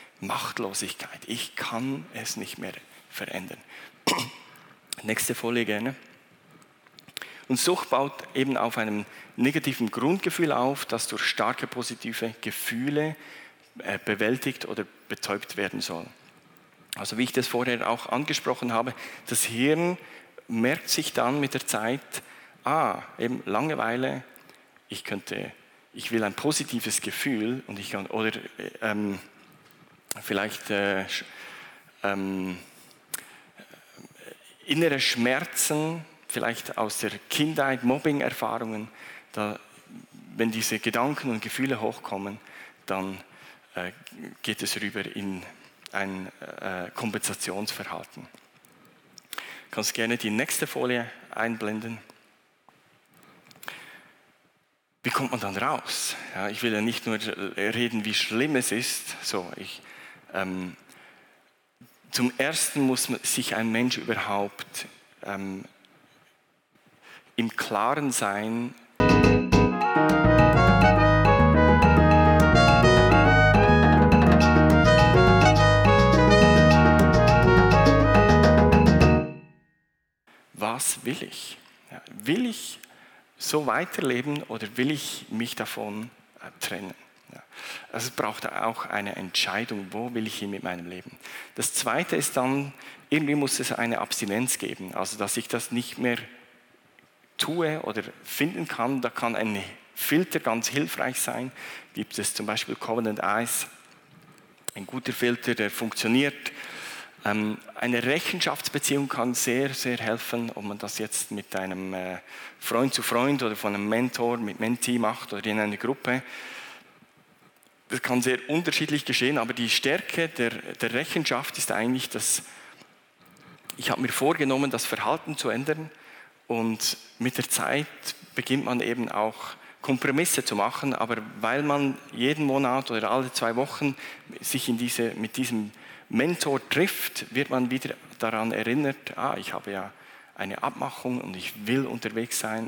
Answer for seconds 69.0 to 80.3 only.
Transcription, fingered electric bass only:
69.09 69.20 G#1 loud
69.23 69.34 G#1 loud
69.52 69.63 G#1 medium
70.24 70.64 A#1 loud
70.67 71.33 G#1 medium
71.39 71.79 D#2 medium
71.81 72.48 D#2 medium
72.53 72.93 A#1 loud
72.96 73.63 G#1 medium
73.68 74.09 D#2 loud
74.11 74.78 D#2 loud
74.83 75.24 A#1 loud
75.26 75.93 G#1 loud
75.98 76.39 B1 medium
76.41 77.08 D#2 loud
77.13 77.54 A#1 loud
77.56 78.23 G#1 loud
78.28 78.69 D#2 loud
78.71 78.97 D#2 medium
79.00 79.14 D#2 loud

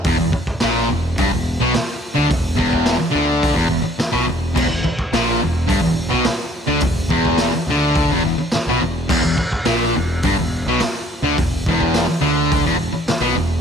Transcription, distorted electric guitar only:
0.06 0.17 E2 loud
0.18 0.31 E2 medium
0.32 muted distorted electric guitar stroke medium
0.62 0.89 A#2 medium
0.90 1.12 E2 medium
1.19 1.31 G2 loud
1.33 1.55 E2 medium
1.60 1.73 B2 loud
1.75 muted distorted electric guitar stroke medium
2.15 2.29 D3 loud
2.28 2.52 E2 medium
2.56 2.98 E2 loud
2.99 muted distorted electric guitar stroke medium
3.11 3.55 D3 loud
3.54 3.68 E2 loud
3.70 3.81 E2 medium
3.82 muted distorted electric guitar stroke medium
3.99 muted distorted electric guitar stroke medium
4.12 4.26 B2 loud
4.26 4.50 E2 medium
4.54 4.67 E2 loud
4.68 4.83 E2 medium
4.84 muted distorted electric guitar stroke medium
5.13 5.41 A#2 loud
5.42 5.64 E2 medium
5.67 5.82 G2 loud
5.82 6.06 E2 medium
6.10 6.24 B2 loud
6.26 muted distorted electric guitar stroke medium
6.67 6.81 D3 loud
6.81 7.05 E2 medium
7.10 7.53 E2 loud
7.55 muted distorted electric guitar stroke medium
7.70 8.11 D3 loud
8.10 8.23 E2 loud
8.24 8.37 E2 medium
8.38 muted distorted electric guitar stroke medium
8.55 muted distorted electric guitar stroke medium
8.68 8.81 B2 loud
8.81 9.04 E2 medium
9.09 9.23 E2 loud
9.24 9.36 E2 medium
9.37 muted distorted electric guitar stroke medium
9.65 9.94 A#2 loud
9.96 10.19 E2 medium
10.24 10.38 G2 loud
10.39 10.61 E2 medium
10.68 10.81 B2 loud
10.82 muted distorted electric guitar stroke medium
11.23 11.37 D3 loud
11.37 11.60 E2 medium
11.68 12.06 E2 loud
12.07 muted distorted electric guitar stroke medium
12.21 12.64 D3 loud
12.66 12.77 E2 loud
12.78 12.91 E2 medium
12.92 muted distorted electric guitar stroke medium
13.09 muted distorted electric guitar stroke medium
13.21 13.35 B2 loud
13.36 13.59 E2 medium

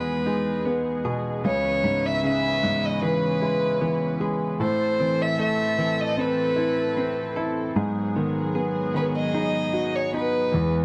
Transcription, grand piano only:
0.00 1.01 E2 soft
0.00 1.05 B2 soft
0.00 0.22 D#3 soft
0.00 0.25 G#3 soft
0.00 0.65 B3 soft
0.27 1.42 G#3 soft
0.66 1.43 B3 soft
1.05 1.44 B2 soft
1.45 4.57 C#2 soft
1.84 2.62 G#2 soft
2.23 3.78 C#3 soft
2.63 4.17 G#2 soft
3.02 3.80 E3 soft
3.42 4.19 G#3 soft
3.81 4.58 E3 soft
4.20 4.59 G#3 soft
4.60 7.72 A2 soft
5.00 5.77 E3 soft
5.39 6.93 A3 soft
5.78 7.33 E3 soft
6.17 6.96 C4 soft
6.56 7.35 E4 soft
6.97 7.74 C4 soft
7.37 7.75 E4 soft
7.76 10.49 G#2 medium
8.16 8.93 D#3 soft
8.56 10.10 B3 soft
8.94 10.49 D#3 soft
9.34 10.13 D#4 soft
9.73 10.50 F#4 soft
10.14 10.52 D#4 soft
10.54 10.84 E2 medium

